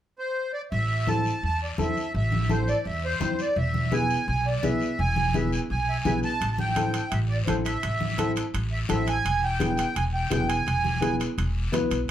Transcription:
0.19 accordion C5
0.53 accordion D5
0.72 upright bass A1, accordion E5, long guiro
1.07 upright piano C4 E4 A4, accordion A5, high conga, short guiro
1.25 short guiro
1.43 upright bass E2, accordion A5, long guiro
1.64 accordion D5
1.78 upright bass E2, upright piano C4 E4 A4, accordion E5, high conga, short guiro
1.97 short guiro
2.14 upright bass A1, accordion E5, long guiro
2.32 high conga
2.49 upright piano C4 E4 A4, accordion C5, high conga, short guiro
2.68 accordion D5, short guiro
2.85 upright bass E2, accordion E5, long guiro
3.05 accordion C5
3.20 upright bass E2, upright piano C4 E4 C5, high conga, short guiro
3.39 accordion D5, short guiro
3.56 upright bass E1, accordion E5, long guiro
3.74 high conga
3.92 upright piano B3 E4 G#4, accordion G#5, high conga, short guiro
4.10 short guiro
4.28 upright bass B1, accordion G#5, long guiro
4.46 accordion D5
4.63 upright bass B1, upright piano B3 E4 G#4, accordion E5, high conga, short guiro
4.81 short guiro
4.99 upright bass E1, accordion G#5, long guiro
5.16 high conga
5.34 upright piano B3 E4 G#4, accordion E5, high conga, short guiro
5.52 accordion G#5, short guiro
5.70 upright bass B1, accordion G#5, long guiro
5.89 accordion E5
6.05 upright bass B1, upright piano B3 E4 G#4, accordion E5, high conga, short guiro
6.23 accordion A5, short guiro
6.41 upright bass A1, high timbale, long guiro
6.52 accordion A5
6.58 accordion G5, high conga
6.76 upright piano C4 E4 A4, high conga, high timbale, short guiro
6.94 accordion G5, high timbale, short guiro
7.11 upright bass A1, accordion E5, high timbale, long guiro
7.29 accordion D5
7.46 upright bass A1, upright piano C4 E4 A4, accordion C5, high conga, high timbale, short guiro
7.65 accordion E5, high timbale, short guiro
7.83 upright bass A1, high timbale, long guiro
8.01 high conga
8.18 upright piano C4 E4 A4, high conga, high timbale, short guiro
8.36 high timbale, short guiro
8.54 upright bass A1, high timbale, long guiro
8.72 accordion E5
8.89 upright bass A1, upright piano C4 E4 A4, accordion E5, high conga, high timbale, short guiro
9.06 accordion G#5, high timbale, short guiro
9.25 upright bass E1, high timbale, long guiro
9.44 accordion G5
9.60 upright piano B3 E4 G#4, high conga, high timbale, short guiro
9.77 accordion G5, high timbale, short guiro
9.95 upright bass E1, accordion G#5, high timbale, long guiro
10.14 accordion G5
10.30 upright bass E1, upright piano B3 E4 G#4, accordion G5, high conga, high timbale, low timbale, short guiro
10.48 accordion G#5, high timbale, short guiro
10.67 upright bass E1, high timbale, long guiro
10.84 high conga
11.01 upright piano B3 E4 G#4, high conga, high timbale, short guiro
11.20 high timbale, short guiro
11.38 upright bass E1, high timbale, long guiro
11.72 upright bass D2, upright piano B3 E4 B4, high conga, high timbale, low timbale, short guiro
11.91 upright bass B1, high timbale, short guiro

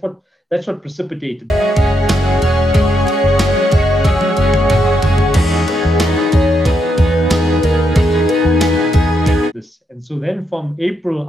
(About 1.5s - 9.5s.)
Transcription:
Already playing: clean electric guitar F#3 G#3 C#4 G#4, twelve-string acoustic guitar C#4 F#4, ambient pad G#4 C#5 F#5 C#6, soft synth lead D#5
1.77 fingered electric bass F#1, clean electric guitar G#3 C#4 G#4, kick, ride
2.09 fingered electric bass F#1, clean electric guitar F#3 G#3 C#4 G#4, twelve-string acoustic guitar F#4, snare, ride, tambourine
2.42 fingered electric bass E1, clean electric guitar C#4 G#4, soft synth lead C#5, ride
2.46 clean electric guitar G#3
2.74 fingered electric bass F#1, clean electric guitar F#3 G#3 C#4 G#4, twelve-string acoustic guitar F#4, soft synth lead C#5, kick, ride
3.07 clean electric guitar G#3 C#4 G#4, ride
3.23 fingered electric bass F#1
3.39 clean electric guitar F#3 G#3 C#4 G#4, snare, ride, tambourine
3.72 fingered electric bass F#1, clean electric guitar G#3 C#4 G#4, twelve-string acoustic guitar F#4, soft synth lead D#5, kick, ride
4.04 clean electric guitar F#3 G#3 C#4, soft synth lead C#5, glockenspiel E6, kick, high tom, ride
4.08 clean electric guitar G#4
4.21 high tom
4.37 fingered electric bass F#1, clean electric guitar C#4 G#4, ride
4.42 clean electric guitar G#3
4.54 mid tom
4.70 fingered electric bass F#1, clean electric guitar F#3 G#3 C#4 G#4, twelve-string acoustic guitar F#4, mid tom, ride
5.02 fingered electric bass F#1, clean electric guitar G#3 C#4 G#4, floor tom, ride
5.18 floor tom
5.34 fingered electric bass E2, twelve-string acoustic guitar D#3, clean electric guitar E3 B3 D#4, ambient pad B3 G#5, glockenspiel B6, kick, crash, ride
5.38 clean electric guitar G#4
5.68 clean electric guitar B3 D#4 G#4, ride
5.85 fingered electric bass E2
6.00 clean electric guitar E3 B3 D#4 G#4, snare, ride, tambourine
6.32 fingered electric bass E2, clean electric guitar D#4 G#4, soft synth lead C#5, kick, ride
6.36 clean electric guitar B3
6.65 clean electric guitar E3 B3 D#4, soft synth lead B4, kick, ride
6.69 clean electric guitar G#4
6.97 fingered electric bass E2, clean electric guitar B3 D#4 G#4, kick, ride
7.30 fingered electric bass E2, clean electric guitar E3 B3 D#4 G#4, snare, ride, tambourine
7.63 fingered electric bass D#2, clean electric guitar B3 D#4 G#4, soft synth lead A#4, ride
7.96 fingered electric bass E2, twelve-string acoustic guitar D#3, clean electric guitar E3 B3 D#4 G#4, soft synth lead G#4, kick, ride
8.27 clean electric guitar B3 D#4 G#4, soft synth lead B4, ride
8.45 fingered electric bass E2
8.60 clean electric guitar E3 B3 D#4 G#4, soft synth lead B4, glockenspiel B6, snare, ride, tambourine
8.93 fingered electric bass E2, clean electric guitar B3 D#4 G#4, soft synth lead G#4, kick, ride
9.25 clean electric guitar E3 B3 D#4, soft synth lead G#4, kick, ride
9.30 clean electric guitar G#4

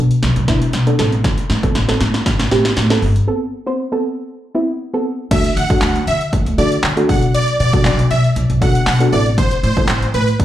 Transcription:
Already playing: upright bass B2, synth pluck B3 D4 A4
0.11 closed hi-hat
0.23 upright bass B1, snare, closed hi-hat
0.36 upright bass B1, closed hi-hat
0.48 upright bass B2, synth pluck B3 D4 E4, kick, snare, closed hi-hat
0.62 closed hi-hat
0.73 upright bass B2, snare, closed hi-hat
0.87 synth pluck B3 D4 A4, closed hi-hat
0.99 upright bass A1, synth pluck B3 C4 A4, snare, closed hi-hat
1.12 closed hi-hat
1.24 kick, snare, closed hi-hat
1.38 closed hi-hat
1.50 upright bass A2, snare, closed hi-hat
1.63 upright bass A2, synth pluck B3 C4 A4, kick, closed hi-hat
1.75 upright bass A1, snare, closed hi-hat
1.88 synth pluck B3 C4 A4, snare, closed hi-hat
2.01 upright bass A2, snare, closed hi-hat
2.14 snare, closed hi-hat
2.26 upright bass A1, kick, snare, closed hi-hat
2.39 upright bass A1, snare, closed hi-hat
2.51 upright bass A2, synth pluck B3 C4 G4, snare, closed hi-hat
2.65 snare, closed hi-hat
2.77 upright bass A2, snare, closed hi-hat
2.90 synth pluck B3 C4 A4, snare, closed hi-hat
3.02 upright bass G1, open hi-hat
3.16 closed hi-hat
3.27 synth pluck B3 C4 A4
3.66 synth pluck B3 C4 C5
3.92 synth pluck B3 C4 A4
4.55 synth pluck B3 C4 E4
4.94 synth pluck B3 C4 A4
5.31 upright bass D2, synth pluck A3 D4 F#4 A4, supersaw synth E5, kick, closed hi-hat, crash
5.45 closed hi-hat
5.57 upright bass D3, supersaw synth F#5, closed hi-hat
5.70 upright bass D3, synth pluck A3 D4 F#4 A4, kick, closed hi-hat
5.81 upright bass D2, snare, clap, closed hi-hat
5.96 closed hi-hat
6.07 upright bass D3, supersaw synth E5, closed hi-hat
6.21 closed hi-hat
6.33 upright bass D2, kick, closed hi-hat
6.46 upright bass D2, closed hi-hat
6.58 upright bass D3, synth pluck A3 D4 F#4 A4, supersaw synth D5, closed hi-hat
6.72 closed hi-hat
6.83 upright bass D3, snare, clap, closed hi-hat
6.97 synth pluck A3 D4 F#4 A4, closed hi-hat
7.09 upright bass B1, synth pluck B3 D4 F#4 A4, supersaw synth F#5, kick, open hi-hat
7.22 closed hi-hat
7.34 supersaw synth D5, closed hi-hat
7.48 closed hi-hat
7.60 upright bass B2, supersaw synth D5, closed hi-hat
7.73 upright bass B2, synth pluck B3 D4 F#4 A4, kick, closed hi-hat
7.84 upright bass B1, snare, clap, closed hi-hat
7.99 closed hi-hat
8.11 upright bass B2, supersaw synth E5, closed hi-hat
8.24 closed hi-hat
8.36 upright bass B1, closed hi-hat
8.50 upright bass B1, closed hi-hat
8.61 upright bass B2, synth pluck B3 D4 F#4 A4, supersaw synth F#5, kick, closed hi-hat
8.75 closed hi-hat
8.86 upright bass B2, supersaw synth F#5, snare, clap, closed hi-hat
9.00 synth pluck B3 D4 F#4 A4, closed hi-hat
9.12 upright bass A1, synth pluck B3 C4 E4 A4, supersaw synth D5, open hi-hat
9.26 closed hi-hat
9.38 supersaw synth C5, kick, closed hi-hat
9.51 closed hi-hat
9.63 upright bass A2, supersaw synth C5, closed hi-hat
9.76 upright bass A2, synth pluck B3 C4 E4 A4, kick, closed hi-hat
9.88 upright bass A1, snare, clap, closed hi-hat
10.02 closed hi-hat
10.14 upright bass A2, supersaw synth B4, closed hi-hat
10.28 closed hi-hat
10.40 upright bass A1, kick, closed hi-hat

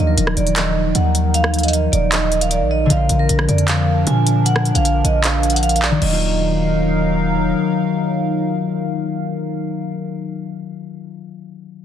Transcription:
Already playing: 808-style bass D#2, analog synth pad D#3 D#4 A#4, harp D#3 F3 F#3 A#3
0.07 vibraphone A#4
0.17 808-style bass D#1, closed hi-hat
0.27 cross-stick
0.37 808-style bass D#1, vibraphone D5, closed hi-hat
0.47 closed hi-hat
0.56 clap, closed hi-hat
0.95 808-style bass D#2, vibraphone F#5, closed hi-hat
1.15 closed hi-hat
1.34 vibraphone F5, closed hi-hat
1.44 cross-stick
1.54 closed hi-hat
1.59 closed hi-hat
1.63 vibraphone D#5, closed hi-hat
1.68 closed hi-hat
1.73 closed hi-hat
1.92 808-style bass D#1, vibraphone D5, closed hi-hat
2.12 clap, closed hi-hat
2.32 closed hi-hat
2.41 vibraphone F5, closed hi-hat
2.51 vibraphone D5, closed hi-hat
2.61 808-style bass A#1
2.71 vibraphone D#5
2.86 harp D3 F3
2.90 808-style bass A#1, analog synth pad F3 D4 A#4, harp A#3, vibraphone F5, closed hi-hat
2.96 harp F4
3.09 808-style bass A#1, closed hi-hat
3.19 vibraphone A#4
3.29 808-style bass A#1, closed hi-hat
3.39 cross-stick
3.48 808-style bass F2, vibraphone D5, closed hi-hat
3.58 closed hi-hat
3.68 vibraphone F5, clap, closed hi-hat
4.07 808-style bass A#2, vibraphone G#5, closed hi-hat
4.27 closed hi-hat
4.46 vibraphone F#5, closed hi-hat
4.56 cross-stick
4.65 closed hi-hat
4.75 808-style bass A#1, vibraphone F5, closed hi-hat
4.85 closed hi-hat
5.04 808-style bass A#1, vibraphone D#5, closed hi-hat
5.24 clap, closed hi-hat
5.43 closed hi-hat
5.50 vibraphone F#5, closed hi-hat
5.56 closed hi-hat
5.63 vibraphone F5, closed hi-hat
5.69 closed hi-hat
5.76 closed hi-hat
5.82 vibraphone D5, clap
5.91 harp D#3
5.98 808-style bass D#1, harp F#3, analog synth pad F#3 D#4 A#4 F5, vibraphone D#5, crash
6.05 harp A#3
6.13 harp F4

